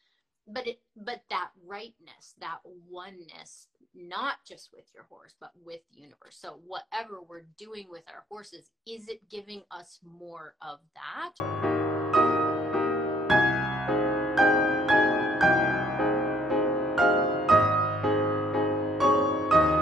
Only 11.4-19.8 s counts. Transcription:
11.40 11.59 G#1 medium
11.40 11.62 A#3 soft
11.40 11.63 D#4 soft
11.40 11.63 G4 medium
11.40 13.33 C5 medium
11.40 12.09 C#5 medium
11.40 13.33 C6 medium
11.40 12.13 C#6 medium
11.62 12.10 A#3 soft
11.62 12.11 D#4 soft
11.62 12.11 G4 medium
12.13 12.68 A#3 medium
12.13 12.68 D#4 medium
12.13 12.68 G4 medium
12.13 13.27 D#5 medium
12.13 13.30 D#6 medium
12.73 13.27 A#3 soft
12.73 13.28 D#4 soft
12.73 13.28 G4 soft
13.30 13.84 C2 medium
13.30 14.35 G#5 medium
13.30 14.38 G#6 loud
13.88 14.35 C4 medium
13.88 14.36 D#4 medium
13.88 14.36 G#4 medium
14.37 14.87 C4 soft
14.37 14.87 D#4 soft
14.37 14.88 G#4 medium
14.37 14.87 G5 medium
14.37 14.90 G6 loud
14.89 15.39 C4 soft
14.89 15.40 D#4 soft
14.89 15.40 G#4 soft
14.89 15.39 G#5 medium
14.89 15.42 G#6 loud
15.41 15.95 C2 medium
15.41 16.96 G5 medium
15.41 16.99 G6 loud
15.99 16.46 C4 soft
15.99 16.46 D#4 soft
15.99 16.47 G#4 soft
16.50 16.97 C4 medium
16.50 16.97 D#4 medium
16.50 16.97 G#4 medium
16.98 17.47 C4 medium
16.98 17.47 D#4 soft
16.98 17.48 G#4 medium
16.98 17.47 F5 medium
16.98 17.50 F6 loud
17.49 18.01 G#1 medium
17.49 18.98 D#5 medium
17.49 19.02 D#6 loud
18.03 18.50 C4 medium
18.03 18.50 D#4 soft
18.03 18.50 G#4 medium
18.53 18.99 C4 soft
18.53 18.99 D#4 medium
18.53 18.99 G#4 medium
19.00 19.48 C4 soft
19.00 19.48 D#4 soft
19.00 19.49 G#4 medium
19.00 19.48 C#5 medium
19.00 19.51 C#6 medium
19.51 19.82 D#2 medium
19.51 19.82 D#5 medium
19.51 19.82 D#6 loud

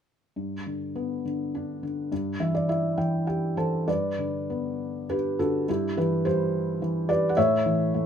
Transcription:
0.36 2.07 G2 soft
0.66 1.24 D3 soft
0.95 2.08 B3 soft
1.25 1.81 D3 soft
1.55 2.10 D4 soft
1.83 2.11 D3 soft
2.12 3.84 G2 soft
2.40 2.96 E3 soft
2.40 2.53 E5 soft
2.55 2.68 D5 soft
2.69 3.84 E4 soft
2.69 2.96 E5 soft
2.98 3.56 E3 soft
2.98 3.25 G5 soft
3.27 3.86 G4 soft
3.27 3.55 G5 soft
3.57 3.87 E3 soft
3.57 3.86 A4 soft
3.57 3.89 C5 soft
3.57 3.86 A5 soft
3.88 5.65 G2 soft
3.88 5.06 B4 soft
3.88 5.14 D5 medium
4.18 5.36 D3 soft
4.50 5.65 B3 soft
5.09 5.67 D4 soft
5.09 5.38 G4 soft
5.09 5.40 B4 medium
5.39 5.68 D3 soft
5.39 5.67 F#4 soft
5.39 5.67 A4 medium
5.69 7.33 G2 soft
5.69 5.96 E4 soft
5.69 5.97 G4 medium
5.97 6.81 E3 soft
5.97 6.24 G4 soft
5.97 6.26 B4 medium
6.25 7.08 G3 soft
6.25 7.05 G4 soft
6.25 7.11 C5 medium
6.82 7.36 E3 soft
7.09 7.36 G3 soft
7.09 7.29 B4 medium
7.09 7.31 D5 medium
7.29 7.36 F#5 medium
7.37 8.06 A2 medium
7.37 8.06 C#5 medium
7.37 8.06 E5 medium
7.66 8.06 E3 soft
7.94 8.06 A3 soft

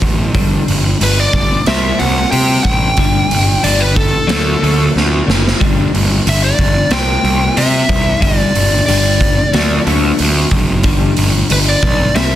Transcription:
0.02 0.35 A1 medium
0.02 0.32 D3 medium
0.02 0.32 F#3 medium
0.02 kick medium
0.02 open hi-hat soft
0.34 0.60 G1 medium
0.34 0.66 G2 medium
0.34 0.66 D3 medium
0.34 0.66 G3 medium
0.34 kick medium
0.34 open hi-hat medium
0.68 0.93 G1 medium
0.68 0.98 G2 medium
0.68 0.98 D3 medium
0.68 open hi-hat soft
1.01 1.25 G1 medium
1.01 1.31 G2 medium
1.01 1.31 D3 medium
1.01 1.20 B4 medium
1.01 open hi-hat medium
1.20 1.67 D5 medium
1.33 1.58 G1 medium
1.33 1.64 G2 medium
1.33 1.64 D3 medium
1.33 kick medium
1.33 open hi-hat soft
1.66 1.92 C2 medium
1.66 1.98 C3 medium
1.66 1.98 G3 loud
1.66 1.99 C4 loud
1.66 2.01 E5 medium
1.66 snare loud
1.66 open hi-hat medium
1.99 2.25 C2 medium
1.99 2.30 C3 medium
1.99 2.31 F#5 medium
1.99 open hi-hat soft
2.32 2.62 C3 medium
2.32 2.57 C3 medium
2.32 2.62 G3 medium
2.32 2.62 G5 loud
2.32 open hi-hat medium
2.63 2.90 A1 medium
2.63 2.95 C3 medium
2.63 2.95 G3 medium
2.63 3.66 G5 medium
2.63 kick medium
2.63 open hi-hat soft
2.97 3.23 G1 medium
2.97 3.29 G2 medium
2.97 3.29 D3 medium
2.97 3.30 G3 medium
2.97 kick medium
2.97 open hi-hat medium
3.31 3.56 G1 medium
3.31 3.61 G2 medium
3.31 3.61 D3 medium
3.31 open hi-hat medium
3.63 4.13 G1 medium
3.63 3.95 G2 medium
3.63 3.95 D3 medium
3.63 3.95 G3 medium
3.63 3.81 D5 medium
3.63 open hi-hat medium
3.81 3.97 B4 medium
3.96 4.26 G2 soft
3.96 4.26 D3 medium
3.96 4.92 A4 medium
3.96 kick medium
3.96 open hi-hat soft
4.27 4.54 D2 medium
4.27 4.59 D3 medium
4.27 4.60 F#3 loud
4.27 4.60 A3 medium
4.27 snare loud
4.27 open hi-hat medium
4.61 4.87 D2 medium
4.61 4.93 D3 medium
4.61 4.93 F#3 medium
4.61 4.93 A3 medium
4.61 open hi-hat soft
4.94 5.20 D2 medium
4.94 5.24 D3 medium
4.94 5.24 F#3 medium
4.94 snare medium
5.27 5.52 F#1 medium
5.27 5.57 D3 medium
5.27 5.58 F#3 medium
5.27 snare medium
5.47 snare medium
5.60 5.86 G1 medium
5.60 5.91 G2 medium
5.60 5.92 D3 medium
5.60 5.92 G3 medium
5.60 kick medium
5.60 open hi-hat soft
5.93 6.18 G1 medium
5.93 6.23 G2 medium
5.93 6.23 D3 medium
5.93 open hi-hat soft
6.26 6.51 G1 medium
6.26 6.56 G2 medium
6.26 6.56 D3 medium
6.26 6.43 E5 medium
6.26 open hi-hat medium
6.44 6.94 D5 medium
6.59 6.84 G1 medium
6.59 6.89 G2 medium
6.59 6.89 D3 medium
6.59 kick medium
6.59 open hi-hat soft
6.91 7.16 C2 medium
6.91 7.22 C3 medium
6.91 7.23 G3 medium
6.91 7.23 C4 loud
6.91 7.60 G5 medium
6.91 snare loud
6.91 open hi-hat medium
7.23 7.48 C2 medium
7.23 7.54 C3 medium
7.23 7.54 G3 medium
7.23 open hi-hat soft
7.57 7.87 C3 medium
7.57 7.82 C3 medium
7.57 7.87 G3 medium
7.57 8.19 E5 medium
7.57 open hi-hat medium
7.89 8.14 C2 medium
7.89 8.19 C3 medium
7.89 8.19 G3 medium
7.89 kick medium
7.89 open hi-hat soft
8.20 8.47 G1 medium
8.20 8.53 G2 medium
8.20 8.53 D3 medium
8.20 8.53 G3 medium
8.20 8.85 D5 medium
8.20 kick medium
8.20 open hi-hat medium
8.54 8.80 G1 medium
8.54 8.84 G2 medium
8.54 8.85 D3 medium
8.54 open hi-hat medium
8.86 9.37 G1 medium
8.86 9.19 G2 medium
8.86 9.20 D3 medium
8.86 9.19 G3 medium
8.86 9.82 D5 medium
8.86 open hi-hat medium
9.20 9.50 G2 medium
9.20 9.51 D3 medium
9.20 kick medium
9.20 open hi-hat medium
9.53 9.78 D2 medium
9.53 9.85 D3 medium
9.53 9.85 F#3 medium
9.53 9.85 A3 loud
9.53 snare loud
9.53 open hi-hat medium
9.86 10.11 D2 medium
9.86 10.17 D3 medium
9.86 10.18 F#3 medium
9.86 10.18 A3 loud
9.86 open hi-hat soft
10.19 10.44 D2 medium
10.19 10.49 D3 medium
10.19 10.49 F#3 medium
10.19 open hi-hat medium
10.51 10.84 F#1 medium
10.51 10.82 D3 medium
10.51 10.82 F#3 medium
10.51 kick medium
10.51 open hi-hat soft
10.83 11.09 G1 medium
10.83 11.15 G2 medium
10.83 11.15 D3 medium
10.83 11.16 G3 medium
10.83 kick medium
10.83 open hi-hat medium
11.16 11.42 G1 medium
11.16 11.47 G2 medium
11.16 11.47 D3 medium
11.16 open hi-hat soft
11.50 11.75 G1 medium
11.50 11.80 G2 medium
11.50 11.80 D3 medium
11.50 11.57 B4 medium
11.50 open hi-hat medium
11.69 12.16 D5 medium
11.83 12.07 B1 medium
11.83 12.13 G2 medium
11.83 12.13 D3 medium
11.83 kick medium
11.83 open hi-hat medium
12.15 12.35 C2 medium
12.15 12.35 C3 medium
12.15 12.35 G3 medium
12.15 12.35 C4 loud
12.15 12.35 E5 medium
12.15 snare medium
12.15 open hi-hat medium

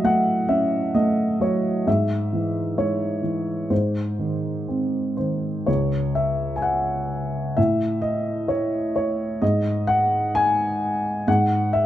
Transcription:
0.00 1.83 A2 medium
0.00 1.40 F#3 soft
0.00 0.04 A3 soft
0.00 0.93 A3 soft
0.00 0.95 D#5 medium
0.00 0.49 E5 medium
0.00 0.05 F#5 medium
0.05 0.50 F#5 medium
0.48 1.83 C#4 soft
0.48 0.91 E5 medium
0.95 1.84 A3 soft
0.95 1.42 D#5 medium
1.40 1.85 F#3 soft
1.40 1.89 C#5 medium
1.87 3.67 G#2 medium
1.87 2.81 E5 medium
2.33 3.21 E3 soft
2.77 3.68 G#3 soft
2.77 3.67 C#5 medium
3.23 3.69 E3 soft
3.70 5.63 G#2 medium
3.70 5.14 C5 medium
4.19 5.17 D#3 soft
4.68 5.64 C4 soft
5.17 5.66 D#3 soft
5.17 5.68 C5 soft
5.66 7.53 C#2 medium
5.66 6.12 C#5 medium
6.15 6.54 E5 medium
6.56 6.64 G#5 medium
6.62 7.59 F#5 medium
7.57 9.38 A2 medium
7.57 8.00 E5 medium
8.02 8.50 D#5 medium
8.48 8.94 C#5 medium
8.96 9.43 C#5 medium
9.42 11.23 G#2 medium
9.42 9.90 D#5 medium
9.87 10.36 F#5 medium
10.35 11.23 G#5 medium
11.28 11.86 G#2 medium
11.28 11.75 F#5 medium
11.73 11.86 E5 medium

